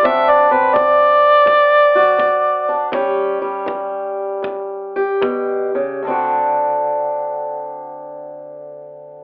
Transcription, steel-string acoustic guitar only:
0.03 0.70 D2 medium
0.03 0.50 C4 medium
0.03 2.67 D4 medium
0.03 1.94 F#4 medium
0.51 2.89 C4 medium
0.74 1.42 D3 medium
1.46 2.14 A2 medium
1.95 2.90 F#4 medium
2.18 2.88 D3 medium
2.69 2.90 D4 medium
2.92 3.62 A2 medium
2.92 3.40 G3 medium
2.92 6.00 C#4 medium
2.92 4.95 G4 medium
3.42 6.02 G3 medium
3.66 4.38 E3 medium
4.43 5.16 E2 medium
4.96 5.99 G4 medium
5.21 5.75 B2 medium
5.75 6.02 C#3 medium
6.03 9.23 D2 medium
6.03 9.23 D3 medium
6.07 9.23 C4 medium
6.07 9.23 D4 soft
6.07 9.23 F#4 soft

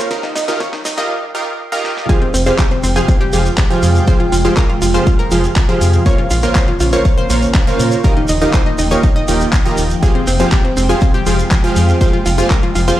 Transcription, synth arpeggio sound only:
0.11 0.19 A#4 loud
0.23 0.31 D#4 medium
0.36 0.43 D#4 medium
0.48 0.56 D#4 medium
0.60 0.68 C#5 medium
0.73 0.81 D#4 medium
0.85 0.93 D#4 medium
0.98 1.05 D#5 medium
2.09 2.17 G#4 loud
2.22 2.29 C4 medium
2.34 2.42 C4 medium
2.46 2.54 C4 medium
2.59 2.67 G4 loud
2.71 2.79 C4 medium
2.83 2.91 C4 medium
2.96 3.04 G#4 medium
3.08 3.16 C4 medium
3.21 3.98 G4 loud
4.07 4.15 C5 loud
4.20 4.28 F4 medium
4.32 4.40 F4 medium
4.45 4.52 F4 medium
4.57 4.65 A#4 medium
4.70 4.77 F4 medium
4.82 4.90 F4 medium
4.94 5.02 C5 medium
5.07 5.15 F4 medium
5.19 5.96 A#4 loud
6.06 6.14 C#5 loud
6.18 6.26 F4 medium
6.31 6.39 F4 medium
6.43 6.51 F4 medium
6.56 6.63 C5 loud
6.68 6.76 F4 medium
6.80 6.88 F4 medium
6.93 7.01 C#5 medium
7.05 7.13 F4 medium
7.18 7.94 C5 loud
8.04 8.12 A#4 loud
8.17 8.24 D#4 medium
8.29 8.37 D#4 medium
8.42 8.49 D#4 medium
8.54 8.62 C5 loud
8.66 8.74 D#4 medium
8.79 8.86 D#4 medium
8.91 8.99 C#5 medium
9.03 9.11 D#4 medium
9.16 9.93 D#5 loud
10.03 10.10 G#4 loud
10.15 10.23 C4 medium
10.27 10.35 C4 medium
10.40 10.48 C4 medium
10.52 10.60 G4 loud
10.64 10.72 C4 medium
10.77 10.85 C4 medium
10.89 10.97 G#4 medium
11.02 11.10 C4 medium
11.14 11.91 G4 loud
12.01 12.09 C5 loud
12.13 12.21 F4 medium
12.26 12.34 F4 medium
12.38 12.46 F4 medium
12.51 12.58 A#4 medium
12.63 12.71 F4 medium
12.75 12.83 F4 medium
12.88 12.96 C5 medium

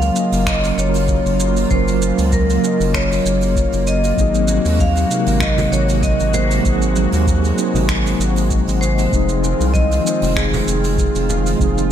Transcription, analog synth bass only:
0.00 0.11 C#2 medium
0.32 0.72 F#1 medium
0.77 1.19 F#1 loud
1.25 1.65 F#1 medium
1.71 2.12 F#1 loud
2.18 2.58 C#2 medium
2.80 3.20 F#1 medium
3.25 3.67 F#1 medium
3.73 4.13 F#1 medium
4.18 4.59 G#1 loud
4.65 5.05 D#2 medium
5.27 5.67 G#1 medium
5.72 6.14 G#1 medium
6.20 6.60 G#1 medium
6.65 7.07 G#1 loud
7.13 7.53 D#2 medium
7.74 8.14 G#1 medium
8.19 8.61 G#1 medium
8.67 9.07 G#1 medium
9.13 9.54 F1 loud
9.60 10.00 C2 medium
10.22 10.62 F1 medium
10.67 11.09 F1 medium
11.15 11.55 F1 medium
11.60 11.92 F1 loud

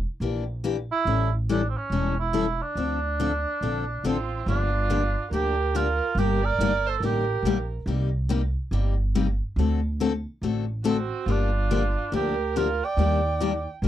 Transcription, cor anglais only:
0.92 1.31 E4 loud
1.50 1.67 D4 medium
1.70 1.79 C4 medium
1.77 2.19 C#4 medium
2.20 2.64 E4 loud
2.62 4.04 D4 loud
4.06 4.45 C4 medium
4.49 5.29 D4 loud
5.34 5.78 G4 loud
5.77 6.20 F4 medium
6.19 6.47 G4 loud
6.45 6.91 A#4 loud
6.89 7.03 A4 loud
7.05 7.69 G4 medium
10.88 11.32 C4 medium
11.31 12.14 D4 loud
12.16 12.59 G4 medium
12.58 12.87 F4 medium
12.85 13.69 D5 loud

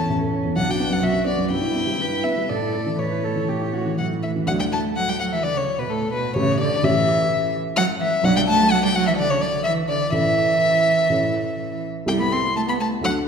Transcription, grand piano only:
0.00 0.10 A1 medium
0.00 0.44 E2 soft
0.00 0.32 C#4 medium
0.00 0.21 A4 medium
0.10 0.55 A1 medium
0.21 0.40 A4 soft
0.32 0.51 C#4 soft
0.44 0.56 E2 soft
0.56 1.00 B1 medium
0.69 0.87 F#4 soft
0.80 0.98 B3 soft
0.90 1.09 F#2 soft
1.01 1.49 B1 soft
1.14 1.34 F#4 soft
1.26 1.46 B3 soft
1.37 1.50 F#2 soft
1.50 1.98 G2 medium
1.62 1.82 E4 soft
1.74 1.94 B3 soft
1.87 2.07 G3 soft
1.99 2.47 G2 soft
2.12 2.31 E4 soft
2.24 2.44 B3 soft
2.38 2.50 G3 soft
2.50 2.97 A2 soft
2.62 2.82 E4 soft
2.74 2.94 A3 soft
2.86 3.06 E3 soft
2.98 3.47 A2 soft
3.12 3.32 E4 soft
3.24 3.44 A3 soft
3.36 3.56 E3 soft
3.49 3.98 A2 soft
3.61 3.81 E4 soft
3.73 3.93 A3 soft
3.85 4.05 E3 soft
4.00 4.47 A2 soft
4.12 4.31 E4 soft
4.24 4.43 A3 soft
4.36 4.48 E3 soft
4.46 6.33 D2 medium
4.46 6.33 A3 soft
4.46 6.34 F#4 soft
4.46 6.34 D5 soft
6.35 6.82 A1 medium
6.35 6.82 A3 soft
6.35 6.82 G4 soft
6.35 6.82 C#5 soft
6.83 8.19 A1 medium
6.83 8.19 A3 soft
6.83 8.20 G4 medium
6.83 8.20 C#5 soft
8.23 10.10 B1 medium
8.23 10.10 D4 medium
8.23 10.10 F#4 medium
8.23 10.10 D5 medium
10.12 11.07 A1 medium
10.12 11.07 E4 soft
10.12 11.08 A4 soft
10.12 11.08 D5 soft
11.09 12.04 A1 medium
11.09 12.04 E4 soft
11.09 12.04 A4 soft
11.09 12.05 C#5 soft
12.06 12.99 C2 medium
12.06 12.99 E4 soft
12.06 13.00 G4 soft
12.06 13.00 A4 soft
13.01 13.27 D2 medium
13.01 13.27 D4 soft
13.01 13.27 F#4 soft
13.01 13.27 A4 soft

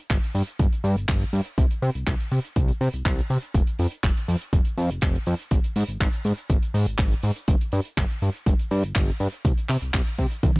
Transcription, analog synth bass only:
0.10 0.18 G1 loud
0.35 0.43 G2 medium
0.59 0.67 G1 medium
0.84 0.96 G2 medium
0.97 1.06 G1 soft
1.09 1.24 G1 medium
1.33 1.41 G2 medium
1.58 1.66 C2 loud
1.82 1.90 C3 medium
1.95 2.05 C2 soft
2.07 2.15 C2 loud
2.32 2.40 C3 medium
2.56 2.72 C2 medium
2.81 2.89 C3 loud
2.94 3.03 C2 soft
3.06 3.21 C2 medium
3.30 3.38 C3 medium
3.54 3.62 F1 medium
3.79 3.87 F2 medium
4.04 4.12 F1 loud
4.28 4.36 F2 medium
4.53 4.61 F1 medium
4.78 4.90 F2 medium
4.91 5.00 F1 soft
5.02 5.18 F1 medium
5.27 5.35 F2 medium
5.51 5.59 G#1 medium
5.76 5.84 G#2 medium
5.89 5.98 G#1 soft
6.00 6.08 G#1 loud
6.25 6.33 G#2 medium
6.50 6.58 G#1 medium
6.74 6.86 G#2 medium
6.87 6.96 G#1 soft
6.99 7.14 G#1 medium
7.23 7.31 G#2 medium
7.48 7.56 G1 medium
7.73 7.81 G2 medium
7.97 8.05 G1 loud
8.22 8.30 G2 medium
8.46 8.54 G1 medium
8.71 8.83 G2 medium
8.84 8.93 G1 soft
8.96 9.11 G1 medium
9.20 9.28 G2 medium
9.45 9.53 C2 loud
9.69 9.77 C3 medium
9.82 9.92 C2 soft
9.94 10.02 C2 loud
10.19 10.26 C3 medium
10.43 10.51 C2 medium

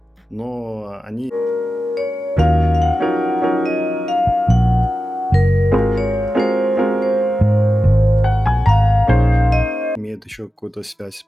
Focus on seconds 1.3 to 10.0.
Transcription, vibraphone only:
1.30 2.00 A#4 medium
1.97 2.35 C#5 medium
2.39 2.71 F5 loud
2.75 2.81 F5 medium
2.82 3.60 F#5 loud
3.66 4.08 D#5 medium
4.08 4.50 F5 medium
4.50 5.35 F#5 medium
5.34 5.97 A#4 medium
5.98 6.39 C#5 medium
6.40 7.01 C5 medium
7.02 8.22 C5 medium
8.69 9.54 F5 medium
9.52 9.95 D#5 medium

